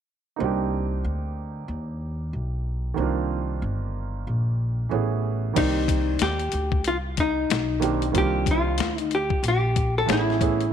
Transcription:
0.36 upright bass C2, grand piano A#3 C4 D#4
0.42 grand piano D4 G4
1.04 upright bass D2
1.68 upright bass D#2
2.33 upright bass B1
2.94 upright bass C2, grand piano D#3 A#3 C4
3.00 grand piano D4 F4
3.62 upright bass G1
4.27 upright bass A#1
4.89 upright bass A1, grand piano E3 A3 B3 C#4
4.93 grand piano G#4
5.53 upright bass C2, grand piano D#3 A#3 C4 G4 D5, kick, closed hi-hat, crash
5.58 hollow-body jazz guitar D#4
5.88 kick, closed hi-hat
6.19 upright bass D#2, hollow-body jazz guitar G4, snare, closed hi-hat
6.39 closed hi-hat
6.52 upright bass D2, closed hi-hat
6.72 kick
6.84 upright bass C2, hollow-body jazz guitar F4, closed hi-hat
7.17 hollow-body jazz guitar D#4, kick, closed hi-hat
7.50 upright bass B1, snare, closed hi-hat
7.80 grand piano D#3 A#3 C4 D4 G4, closed hi-hat
8.02 closed hi-hat
8.12 upright bass C2, grand piano D#3 A#3 C4 D4 F4, kick, closed hi-hat
8.18 hollow-body jazz guitar G4
8.46 kick, closed hi-hat
8.51 hollow-body jazz guitar F4
8.78 upright bass D2, snare, closed hi-hat
8.98 hollow-body jazz guitar D#4, closed hi-hat
9.11 hollow-body jazz guitar G4, closed hi-hat
9.30 muted upright bass stroke, kick
9.43 upright bass A#1, closed hi-hat
9.48 hollow-body jazz guitar G4
9.76 kick, closed hi-hat
9.98 hollow-body jazz guitar A4
10.06 upright bass A1, grand piano E3 A3 B3 C#4 G#4, closed hi-hat
10.10 hollow-body jazz guitar E4, snare
10.30 snare
10.38 grand piano E3 A3 B3 C#4 G#4, kick, closed hi-hat
10.60 closed hi-hat

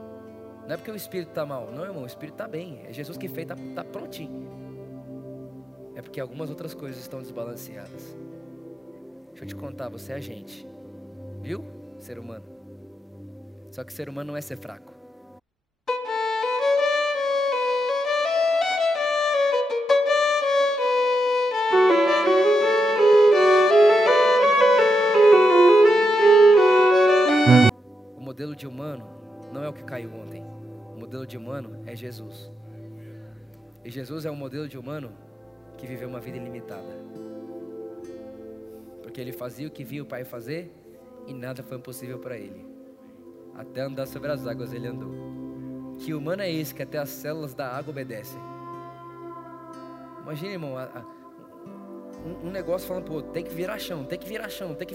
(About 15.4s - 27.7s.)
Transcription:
15.88 violin B4
16.06 violin A4
16.43 violin B4
16.61 violin C#5
16.80 violin D5
17.16 violin C#5
17.53 violin B4
17.89 violin C#5
18.07 violin D5
18.25 violin E5
18.62 violin F#5
18.80 violin E5
18.98 violin D5
19.34 violin C#5
19.52 violin B4
19.70 violin A#4
19.89 violin C#5
20.07 violin D5
20.43 violin C#5
20.80 violin B4
21.53 violin A4
21.72 viola F#4
21.89 viola E4, violin C#5
22.08 violin D5
22.26 viola F#4, violin C#5
22.44 viola G#4
22.62 viola A4
22.98 viola G#4, violin B4
23.34 viola F#4, violin D5
23.70 viola G#4, violin E5
23.89 viola A4
24.06 viola B4, violin D5
24.42 violin C#5, viola C#5
24.61 viola B4
24.78 viola A4
25.14 viola G#4, violin B4
25.32 viola F#4
25.50 viola F4
25.68 viola G#4
25.85 viola A4, violin A4
26.21 viola G#4
26.56 viola F#4, violin B4
26.92 violin C#5
27.10 violin D5
27.28 viola D4, violin F#5
27.47 cello B2
27.64 cello A2, viola F#4

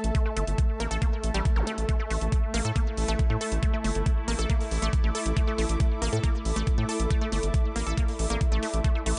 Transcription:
Already playing: synth drone A3 A4, ambient pad A4 E5 A5
0.04 analog synth bass A1, closed hi-hat
0.15 synth arpeggio sound A3, kick, closed hi-hat
0.26 synth arpeggio sound A3
0.37 analog synth bass G1, synth arpeggio sound A3, closed hi-hat
0.47 analog synth bass G1, closed hi-hat
0.58 kick, closed hi-hat
0.80 analog synth bass A1, synth arpeggio sound A#3, closed hi-hat
0.91 analog synth bass A1, synth arpeggio sound A4, closed hi-hat
1.02 synth arpeggio sound A#3, kick, closed hi-hat
1.24 analog synth bass A1, closed hi-hat
1.34 analog synth bass A1, synth arpeggio sound G3, closed hi-hat
1.45 kick, closed hi-hat
1.56 analog synth bass A1, synth arpeggio sound A#4, zap
1.67 synth arpeggio sound A3, closed hi-hat
1.78 analog synth bass A1, closed hi-hat
1.89 synth arpeggio sound A3, synth drone E4, kick, closed hi-hat
2.00 synth arpeggio sound A3
2.10 analog synth bass A1, synth arpeggio sound A3, open hi-hat
2.21 analog synth bass A1, closed hi-hat
2.32 kick, closed hi-hat
2.54 analog synth bass A1, synth arpeggio sound A#3, open hi-hat
2.65 analog synth bass A2, synth arpeggio sound A4, closed hi-hat
2.76 synth arpeggio sound A#3, kick, closed hi-hat
2.95 analog synth bass A1, ambient pad D6, open hi-hat
3.08 analog synth bass A1, synth arpeggio sound A3, closed hi-hat
3.19 kick, closed hi-hat
3.30 analog synth bass A2, synth arpeggio sound A3
3.41 synth arpeggio sound A4, open hi-hat
3.52 analog synth bass A1, closed hi-hat
3.63 synth arpeggio sound A3, kick, closed hi-hat
3.74 synth arpeggio sound A3
3.84 analog synth bass G1, synth arpeggio sound A3, open hi-hat
3.95 analog synth bass G1, closed hi-hat
4.06 kick, closed hi-hat
4.28 analog synth bass A1, synth arpeggio sound A#3, open hi-hat
4.39 analog synth bass A1, synth arpeggio sound A4, closed hi-hat
4.50 synth arpeggio sound A#3, kick, closed hi-hat
4.61 open hi-hat
4.71 analog synth bass A1, open hi-hat
4.82 analog synth bass A1, synth arpeggio sound A3, closed hi-hat
4.93 kick, closed hi-hat
5.04 analog synth bass A1, synth arpeggio sound A3
5.15 synth arpeggio sound A4, open hi-hat
5.26 analog synth bass A1, closed hi-hat
5.37 synth arpeggio sound A3, kick, closed hi-hat
5.48 synth arpeggio sound A3
5.58 analog synth bass A1, synth arpeggio sound A3, open hi-hat
5.69 analog synth bass A1, closed hi-hat
5.80 kick, closed hi-hat
6.02 analog synth bass A1, synth arpeggio sound A#3, open hi-hat
6.13 analog synth bass A2, synth arpeggio sound A4, closed hi-hat
6.24 synth arpeggio sound A#3, kick, closed hi-hat
6.45 analog synth bass A1, open hi-hat
6.56 analog synth bass A1, synth arpeggio sound A3, closed hi-hat
6.67 kick, closed hi-hat
6.78 analog synth bass A2, synth arpeggio sound A3
6.89 synth arpeggio sound A4, open hi-hat
7.00 analog synth bass A1, closed hi-hat
7.11 synth arpeggio sound A3, kick, closed hi-hat
7.21 synth arpeggio sound A3
7.32 analog synth bass G1, synth arpeggio sound A3, open hi-hat
7.43 analog synth bass G1, closed hi-hat
7.54 kick, closed hi-hat
7.76 analog synth bass A1, synth arpeggio sound A#3, open hi-hat
7.87 analog synth bass A1, synth arpeggio sound A4, closed hi-hat
7.97 synth arpeggio sound A#3, kick, closed hi-hat
8.08 open hi-hat
8.19 analog synth bass A1, open hi-hat
8.30 analog synth bass A1, synth arpeggio sound A#3, closed hi-hat
8.41 kick, closed hi-hat
8.52 analog synth bass A1, synth arpeggio sound A3
8.63 synth arpeggio sound A3, open hi-hat
8.74 analog synth bass A1, closed hi-hat
8.84 synth arpeggio sound A3, kick, closed hi-hat
8.95 synth arpeggio sound A3
9.06 analog synth bass A1, synth arpeggio sound A3, open hi-hat

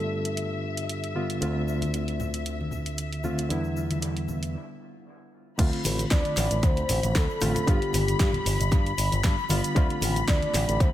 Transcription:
Already playing: picked electric bass G2, reed electric piano D3 G3 B3 F4, soft synth lead A4, string section E5
0.25 closed hi-hat
0.37 closed hi-hat
0.77 closed hi-hat
0.89 closed hi-hat
1.04 closed hi-hat
1.15 reed electric piano D3 G3 B3 F4
1.30 closed hi-hat
1.41 picked electric bass D2, reed electric piano D3 A3 C4 F4, closed hi-hat, shaker
1.68 shaker
1.81 closed hi-hat, high conga, shaker
1.93 closed hi-hat, shaker
2.08 closed hi-hat
2.20 muted conga, low conga, shaker
2.34 closed hi-hat, shaker
2.45 closed hi-hat, shaker
2.61 high conga
2.71 low conga, shaker
2.86 closed hi-hat, shaker
2.98 closed hi-hat, shaker
3.13 closed hi-hat
3.23 reed electric piano D3 A3 C4 F4, high conga, shaker
3.38 closed hi-hat, muted conga, shaker
3.49 picked electric bass E2, reed electric piano D3 G3 B3 E4, closed hi-hat, shaker
3.64 shaker
3.77 shaker
3.90 closed hi-hat, high conga, shaker
4.02 closed hi-hat, shaker
4.17 closed hi-hat
4.28 muted conga, low conga, shaker
4.43 closed hi-hat, shaker
5.58 picked electric bass D2, reed electric piano D3 A3 C4 F4, string section B5, kick, closed hi-hat, crash, shaker
5.73 closed hi-hat
5.84 picked electric bass A1, open hi-hat, high conga, shaker
5.85 shaker
5.98 closed hi-hat, shaker
6.00 shaker
6.11 picked electric bass D2, soft synth lead D5, kick, snare, closed hi-hat, shaker
6.25 closed hi-hat, high conga
6.36 picked electric bass A1, snare, open hi-hat, muted conga, shaker
6.50 picked electric bass A1, closed hi-hat, shaker
6.63 picked electric bass D2, soft synth lead C5, kick, closed hi-hat, high conga, shaker
6.76 closed hi-hat, shaker
6.89 picked electric bass A1, open hi-hat, low conga, shaker
7.03 picked electric bass A1, closed hi-hat, high conga, shaker
7.15 picked electric bass D2, soft synth lead A4, kick, snare, closed hi-hat, shaker
7.30 shaker
7.41 picked electric bass A1, reed electric piano D3 A3 C4 F4, cross-stick, open hi-hat, high conga, shaker
7.55 closed hi-hat, muted conga, low conga, shaker
7.66 picked electric bass G2, reed electric piano D3 G3 B3 F4, soft synth lead G4, kick, closed hi-hat, shaker
7.82 closed hi-hat
7.93 picked electric bass G1, open hi-hat, high conga, shaker
8.07 closed hi-hat, shaker
8.09 shaker
8.20 picked electric bass G2, kick, snare, closed hi-hat, shaker
8.33 closed hi-hat, high conga, low conga
8.45 picked electric bass G1, open hi-hat, muted conga, shaker
8.59 picked electric bass G1, closed hi-hat, low conga, shaker
8.61 shaker
8.71 picked electric bass G2, kick, closed hi-hat, high conga, shaker
8.86 closed hi-hat, shaker
8.98 picked electric bass G1, open hi-hat, shaker
9.11 picked electric bass G1, closed hi-hat, high conga, shaker
9.13 shaker
9.24 picked electric bass G2, kick, snare, closed hi-hat, shaker
9.38 shaker
9.49 picked electric bass G1, reed electric piano D3 G3 B3 F4, open hi-hat, high conga, shaker
9.64 closed hi-hat, shaker
9.75 picked electric bass D2, reed electric piano D3 A3 C4 F4, kick, closed hi-hat, shaker
9.90 closed hi-hat
10.01 picked electric bass A1, open hi-hat, high conga, shaker
10.16 closed hi-hat, shaker
10.28 picked electric bass D2, soft synth lead D5, kick, snare, closed hi-hat, shaker
10.42 closed hi-hat, high conga
10.53 picked electric bass A1, snare, open hi-hat, muted conga, shaker
10.68 picked electric bass A1, closed hi-hat, shaker
10.80 picked electric bass D2, soft synth lead C5, kick, closed hi-hat, high conga, shaker

